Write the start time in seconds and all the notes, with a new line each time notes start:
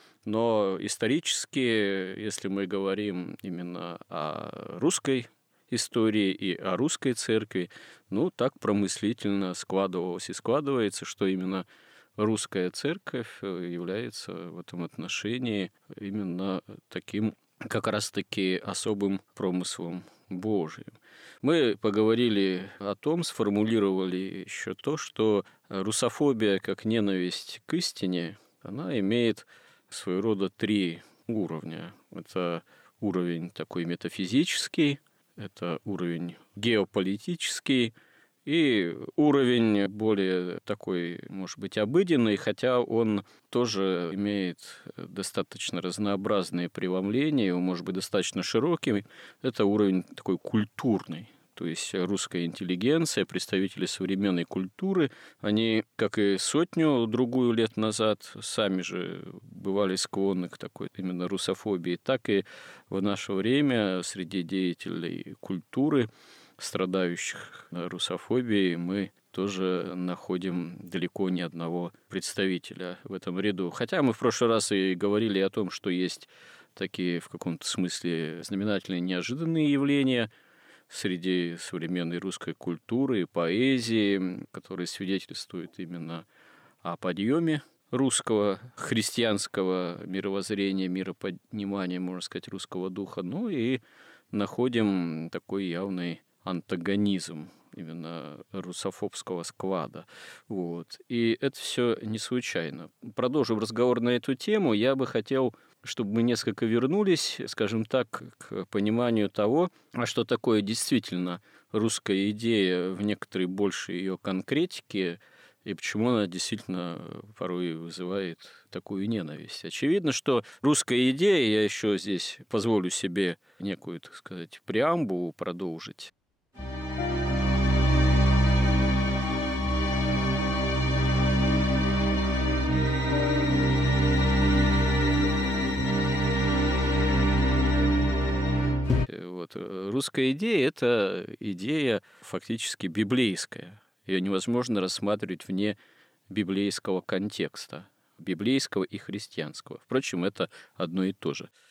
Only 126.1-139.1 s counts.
126.58 C2 C3 G3 D#4 D5 G5
126.98 F4 F5
127.37 C#6
129.66 C2 C3 G3 D#4 D5
132.73 C2 C3 G3 A#4 A#6 B6
133.11 D4 D5
133.51 D4
135.81 C2 C3 G3 D4 A#4
138.89 C2 C3 G3 D#4 D5, impact